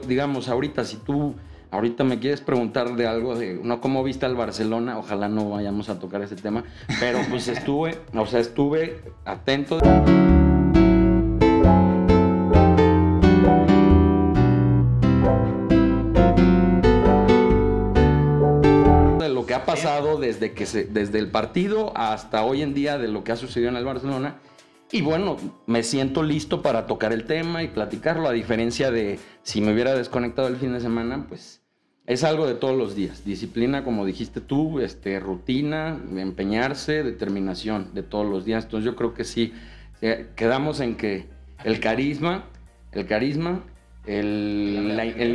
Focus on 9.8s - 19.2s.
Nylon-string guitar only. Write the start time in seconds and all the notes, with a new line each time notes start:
9.84 D3 F#3 C#4 E4
10.06 F#3 C#4 E4
10.74 A2 F#3 C#4 E4
11.41 C4 E4 A4
11.64 F#3
12.09 C4 E4 A4
12.54 F3 D#4 G4 A4
12.77 D#4 G4 A4
13.23 G3 D4 F#4
13.45 E3
13.68 G3 D4 F#4
14.35 B2 G3 D4 F#4
15.03 G3 C4 E4
15.26 A2
15.70 G3 C4 E4
16.16 G#2 F#3 C4 F4
16.37 F#3 C4 F4
16.83 B3 F#4 A4
17.06 G3
17.28 B3 F#4 A4
17.95 D3 B3 F#4 A4
18.64 D4 G4 A4
18.86 E3